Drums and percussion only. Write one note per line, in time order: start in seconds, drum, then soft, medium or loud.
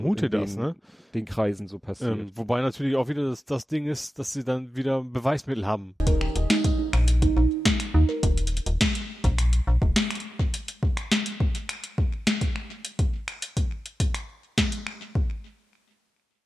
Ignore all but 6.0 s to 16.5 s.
6.07 kick loud
6.07 closed hi-hat medium
6.21 finger snap medium
6.36 closed hi-hat soft
6.50 snare loud
6.50 closed hi-hat medium
6.64 kick loud
6.64 closed hi-hat medium
6.93 finger snap medium
6.93 closed hi-hat soft
7.08 closed hi-hat medium
7.22 kick loud
7.22 closed hi-hat medium
7.65 kick loud
7.65 snare loud
7.65 closed hi-hat medium
7.80 finger snap medium
7.80 closed hi-hat medium
8.23 kick loud
8.23 closed hi-hat medium
8.38 closed hi-hat soft
8.47 closed hi-hat soft
8.57 closed hi-hat soft
8.66 closed hi-hat soft
8.81 kick loud
8.81 snare loud
8.81 closed hi-hat medium
8.95 closed hi-hat medium
9.24 kick loud
9.24 closed hi-hat soft
9.38 finger snap medium
9.38 closed hi-hat medium
9.53 closed hi-hat medium
9.82 kick loud
9.96 snare loud
9.96 closed hi-hat medium
10.11 finger snap medium
10.11 closed hi-hat soft
10.15 closed hi-hat soft
10.20 closed hi-hat soft
10.39 kick loud
10.54 closed hi-hat medium
10.68 closed hi-hat medium
10.83 kick loud
10.97 finger snap soft
10.97 closed hi-hat soft
11.12 snare loud
11.12 closed hi-hat medium
11.26 closed hi-hat medium
11.40 kick loud
11.55 closed hi-hat soft
11.69 finger snap medium
11.69 closed hi-hat medium
11.84 closed hi-hat medium
11.98 kick loud
12.27 snare loud
12.27 closed hi-hat medium
12.41 kick loud
12.41 closed hi-hat medium
12.56 finger snap soft
12.85 closed hi-hat medium
12.99 kick loud
12.99 closed hi-hat soft
13.28 finger snap medium
13.28 closed hi-hat soft
13.42 closed hi-hat medium
13.57 kick loud
13.57 closed hi-hat medium
13.86 closed hi-hat soft
14.00 kick loud
14.00 closed hi-hat medium
14.14 finger snap soft
14.14 closed hi-hat medium
14.58 kick loud
14.58 snare loud
14.58 closed hi-hat medium
14.72 closed hi-hat soft
14.87 finger snap medium
15.15 kick loud